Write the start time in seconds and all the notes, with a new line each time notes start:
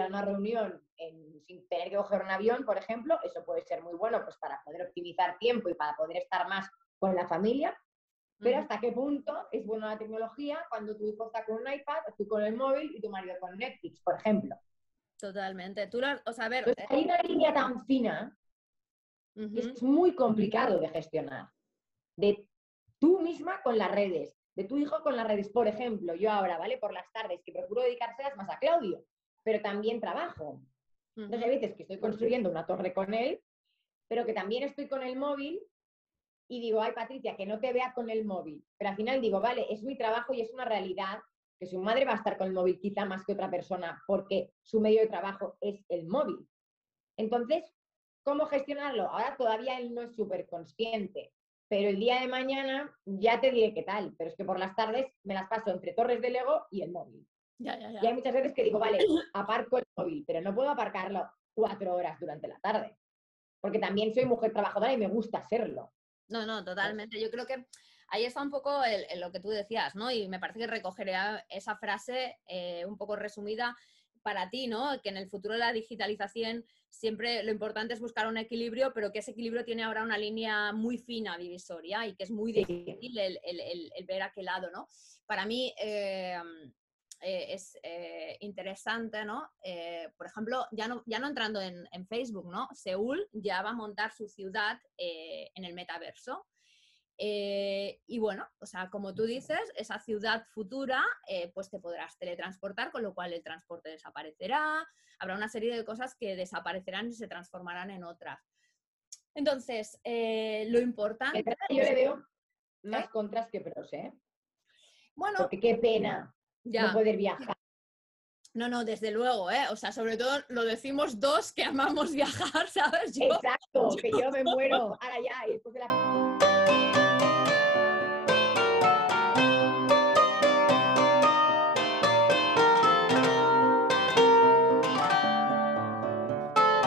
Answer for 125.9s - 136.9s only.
Already playing: C3 G3 C4 D#4 G4 C5
126.14 C4 D#4 G4
126.40 G2 G3 D5
126.66 A3 C4 D#4 G4 C5
126.93 C3 G3 D5
127.19 C4 D#4 G4 D#5
127.45 D3 A3 D5
127.75 A3 D4 F#4
128.01 A3 D4 F#4
128.27 A2 A3 C5
128.54 G3 A3 D4 F#4 A#4
128.81 D3 F#3 A4
129.08 G3 A3 D4 F#4 A#4
129.34 C3 G3 C5
129.60 C4 D#4 G4
129.87 A#3 C4 D#4 G4 D5
130.13 G2 C4 D#5
130.40 A#3 C4 D#4 G4 D5
130.68 C3 G3 C5
130.96 A#3 C4 D#4 G4 D5
131.22 D#3 A#3 D#5
131.48 A#3 D#4 G4
131.75 A3 A#3 D#4 G4 C5
132.02 A#2 A#3 D5
132.29 A3 A#3 D#4 G4 C5
132.55 D#3 G3 A#4
132.75 G3 A#4
132.82 F3 A#3 D#4 G4 A4
133.09 C3 G3 A#4
133.16 A3 C5
133.23 G3 A#4
133.36 C4 D#4 G4
133.62 C4 D#4 G4
133.90 G2 G3 C5
134.08 A3 C5
134.15 G3 C4 D#4 G4 A#4
134.42 C3
134.70 C4 D#4 G4
134.83 A3 C5
134.95 D3 G4
135.01 F#3 A4
135.10 D3 G4
135.23 A3 D4 F#5
135.49 A3 D4 F#5
135.76 A2
136.02 A3 D4 F#4
136.29 D3
136.56 F3 A3 D4 F#4 A4
136.83 C3 D#3 G4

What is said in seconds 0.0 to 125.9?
a una reunión sin tener que coger un avión, por ejemplo. Eso puede ser muy bueno pues, para poder optimizar tiempo y para poder estar más con la familia, pero hasta qué punto es buena la tecnología cuando tu hijo está con un iPad, tú con el móvil y tu marido con Netflix, por ejemplo. Totalmente. Tú o sea, a ver, pues hay una línea tan fina Y es muy complicado de gestionar. De tú misma con las redes, de tu hijo con las redes. Por ejemplo, yo ahora, ¿vale? Por las tardes, que procuro dedicárselas más a Claudio, pero también trabajo. Entonces hay veces que estoy construyendo una torre con él, pero que también estoy con el móvil y digo, ay Patricia, que no te vea con el móvil. Pero al final digo, vale, es mi trabajo y es una realidad que su madre va a estar con el móvil quizá más que otra persona porque su medio de trabajo es el móvil. Entonces, ¿cómo gestionarlo? Ahora todavía él no es súper consciente, pero el día de mañana ya te diré qué tal. Pero es que por las tardes me las paso entre Torres de Lego y el móvil. Ya, ya, Y hay muchas veces que digo, vale, aparco el móvil, pero no puedo aparcarlo cuatro horas durante la tarde. Porque también soy mujer trabajadora y me gusta serlo. No, no, totalmente. Yo creo que ahí está un poco lo que tú decías, ¿no? Y me parece que recogería esa frase eh, un poco resumida para ti, ¿no? Que en el futuro de la digitalización siempre lo importante es buscar un equilibrio, pero que ese equilibrio tiene ahora una línea muy fina divisoria y que es muy difícil el, ver a qué lado, ¿no? Para mí eh, eh, es interesante, ¿no? por ejemplo, ya no, ya no entrando en, en, Facebook, ¿no? Seúl ya va a montar su ciudad en el metaverso. Eh, y bueno, o sea, como tú dices, esa ciudad futura, eh, pues te podrás teletransportar, con lo cual el transporte desaparecerá, habrá una serie de cosas que desaparecerán y se transformarán en otras. Entonces, eh, lo importante... Yo le veo más contras que pros, ¿eh? Bueno... Porque qué pena no poder viajar. No, no, desde luego, ¿eh? O sea, sobre todo lo decimos dos que amamos viajar, ¿sabes? Exacto, que yo me muero. Ahora ya, después de la